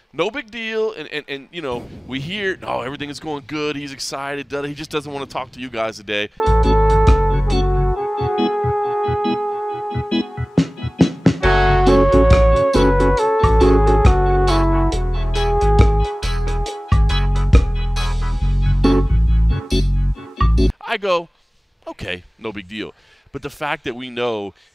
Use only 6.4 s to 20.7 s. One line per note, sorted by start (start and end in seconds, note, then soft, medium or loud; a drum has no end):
6.40 6.64 A4 loud
6.46 6.63 A1 medium
6.46 6.53 F#2 medium
6.46 6.53 C#3 medium
6.46 closed hi-hat medium
6.63 7.04 G#1 medium
6.63 6.73 A3 medium
6.63 6.73 C#4 medium
6.63 6.73 F#4 medium
6.63 7.42 A4 loud
6.63 closed hi-hat medium
6.90 6.96 F#2 medium
6.90 6.96 C#3 medium
6.90 closed hi-hat medium
7.07 7.91 F#1 medium
7.07 kick loud
7.07 cross-stick loud
7.07 closed hi-hat medium
7.34 7.39 F#2 medium
7.34 7.39 C#3 medium
7.47 7.54 G#4 medium
7.47 closed hi-hat medium
7.52 7.60 A3 medium
7.52 7.60 C#4 medium
7.52 7.60 F#4 medium
7.52 7.96 F#4 medium
7.77 7.83 F#2 medium
7.77 7.83 C#3 medium
7.97 10.53 G#4 medium
8.20 8.26 E2 medium
8.20 8.26 B2 medium
8.38 8.47 G#3 medium
8.38 8.47 B3 medium
8.38 8.47 E4 medium
8.64 8.70 E2 medium
8.64 8.70 B2 medium
9.07 9.13 E2 medium
9.07 9.13 B2 medium
9.24 9.33 G#3 medium
9.24 9.33 B3 medium
9.24 9.34 E4 medium
9.94 10.01 E2 medium
9.94 10.01 B2 medium
10.11 10.21 G#3 medium
10.11 10.21 B3 medium
10.11 10.21 E4 medium
10.37 10.44 E2 medium
10.37 10.44 B2 medium
10.58 snare medium
10.82 10.88 E2 medium
10.82 10.88 B2 medium
10.99 11.08 G#3 medium
10.99 11.08 B3 medium
10.99 11.08 E4 medium
10.99 snare medium
11.25 11.31 E2 medium
11.25 11.31 B2 medium
11.25 snare medium
11.42 12.09 F#1 loud
11.42 11.78 F#3 loud
11.42 11.78 A3 loud
11.42 11.78 C#4 loud
11.42 11.78 F#4 loud
11.42 crash medium
11.46 11.91 F#4 loud
11.69 11.75 F#2 medium
11.69 11.75 C#3 medium
11.86 11.95 A3 medium
11.86 11.95 C#4 medium
11.86 12.01 C#4 medium
11.86 11.95 F#4 medium
11.86 12.01 F#4 medium
11.86 12.01 A4 medium
11.86 12.77 C#5 loud
11.86 closed hi-hat medium
11.86 tambourine medium
12.12 12.29 A1 loud
12.12 12.18 F#2 medium
12.12 12.18 C#3 medium
12.12 12.21 C#4 medium
12.12 12.20 F#4 medium
12.12 12.20 A4 medium
12.12 closed hi-hat medium
12.30 12.54 A1 loud
12.30 kick loud
12.30 cross-stick loud
12.30 closed hi-hat loud
12.56 12.62 F#2 medium
12.56 12.62 C#3 medium
12.56 closed hi-hat medium
12.73 13.14 F#1 medium
12.73 12.82 A3 medium
12.73 12.82 C#4 medium
12.73 12.88 C#4 medium
12.73 12.83 F#4 medium
12.73 12.89 F#4 medium
12.73 12.89 A4 loud
12.73 13.21 B4 loud
12.73 closed hi-hat medium
12.73 tambourine medium
13.00 13.08 C#4 medium
13.00 13.08 F#4 medium
13.00 13.07 A4 medium
13.00 closed hi-hat medium
13.17 13.64 A4 loud
13.17 closed hi-hat medium
13.42 13.60 A1 medium
13.42 13.49 F#2 medium
13.42 13.49 C#3 medium
13.42 kick medium
13.42 closed hi-hat medium
13.42 high woodblock medium
13.60 14.01 G#1 medium
13.60 13.69 A3 medium
13.60 13.69 C#4 medium
13.60 13.75 C#4 medium
13.60 13.69 F#4 medium
13.60 13.75 F#4 medium
13.60 14.08 G#4 medium
13.60 13.75 A4 medium
13.60 closed hi-hat medium
13.60 tambourine soft
13.85 13.92 F#2 medium
13.85 13.92 C#3 medium
13.85 13.95 C#4 medium
13.85 13.95 F#4 medium
13.85 13.94 A4 medium
13.85 closed hi-hat medium
14.05 14.88 F#1 loud
14.05 14.52 F#4 loud
14.05 kick loud
14.05 cross-stick loud
14.05 closed hi-hat loud
14.30 14.36 F#2 medium
14.30 14.36 C#3 medium
14.47 14.56 A3 medium
14.47 14.56 C#4 medium
14.47 14.62 C#4 loud
14.47 14.93 E4 medium
14.47 14.56 F#4 medium
14.47 14.62 F#4 medium
14.47 14.62 A4 loud
14.47 closed hi-hat medium
14.47 tambourine medium
14.73 14.79 C#3 medium
14.73 14.82 C#4 medium
14.73 14.82 F#4 medium
14.73 14.82 A4 medium
14.92 15.57 E1 loud
14.92 closed hi-hat loud
15.16 15.23 E2 medium
15.16 15.23 B2 medium
15.34 15.43 G#3 medium
15.34 15.43 B3 medium
15.34 15.49 B3 medium
15.34 15.43 E4 medium
15.34 15.49 E4 medium
15.34 15.50 G#4 medium
15.34 16.23 G#4 medium
15.34 closed hi-hat medium
15.34 tambourine medium
15.60 15.77 G#1 medium
15.60 15.67 E2 medium
15.60 15.67 B2 medium
15.60 15.69 B3 medium
15.60 15.69 E4 medium
15.60 15.69 G#4 medium
15.60 closed hi-hat medium
15.79 16.02 G#1 loud
15.79 kick loud
15.79 cross-stick loud
15.79 closed hi-hat medium
16.05 closed hi-hat medium
16.22 16.62 E1 medium
16.22 16.31 G#3 medium
16.22 16.36 B3 medium
16.22 16.31 B3 medium
16.22 16.37 E4 medium
16.22 16.31 E4 medium
16.22 16.37 G#4 medium
16.22 closed hi-hat medium
16.22 tambourine medium
16.48 16.56 B3 soft
16.48 16.56 E4 medium
16.48 16.56 G#4 medium
16.48 closed hi-hat medium
16.66 closed hi-hat loud
16.92 17.08 G#1 loud
16.92 kick medium
16.92 closed hi-hat medium
16.92 high woodblock medium
17.09 17.49 F#1 loud
17.09 17.18 G#3 medium
17.09 17.23 B3 medium
17.09 17.18 B3 medium
17.09 17.24 E4 medium
17.09 17.18 E4 medium
17.09 17.24 G#4 loud
17.09 closed hi-hat medium
17.09 tambourine soft
17.35 17.41 B2 medium
17.35 17.43 B3 medium
17.35 17.43 E4 medium
17.35 17.43 G#4 medium
17.35 closed hi-hat medium
17.53 18.36 E1 medium
17.53 kick loud
17.53 cross-stick loud
17.53 closed hi-hat loud
17.79 17.85 E2 medium
17.79 17.85 B2 medium
17.96 18.05 G#3 medium
17.96 18.10 B3 medium
17.96 18.05 B3 medium
17.96 18.11 E4 medium
17.96 18.05 E4 medium
17.96 18.11 G#4 medium
17.96 open hi-hat medium
17.96 tambourine medium
18.22 18.28 E2 medium
18.22 18.28 B2 medium
18.22 18.30 B3 medium
18.22 18.30 E4 medium
18.22 18.29 G#4 medium
18.41 19.05 F#1 loud
18.66 18.72 F#2 medium
18.66 18.72 C#3 medium
18.84 18.92 A3 medium
18.84 18.92 C#4 medium
18.84 18.98 C#4 medium
18.84 18.92 F#4 medium
18.84 18.98 F#4 medium
18.84 18.98 A4 medium
18.84 tambourine medium
19.10 19.26 A1 medium
19.10 19.15 F#2 medium
19.10 19.15 C#3 medium
19.28 19.50 A1 loud
19.52 19.58 F#2 medium
19.52 19.58 C#3 medium
19.70 20.10 F#1 medium
19.70 19.79 A3 medium
19.70 19.80 C#4 medium
19.70 19.80 F#4 medium
19.70 tambourine medium
20.40 20.56 A1 loud
20.40 20.46 F#2 medium
20.40 20.46 C#3 medium
20.40 high woodblock medium
20.58 20.70 G#1 medium
20.58 20.66 A3 medium
20.58 20.66 C#4 medium
20.58 20.67 F#4 medium
20.58 tambourine soft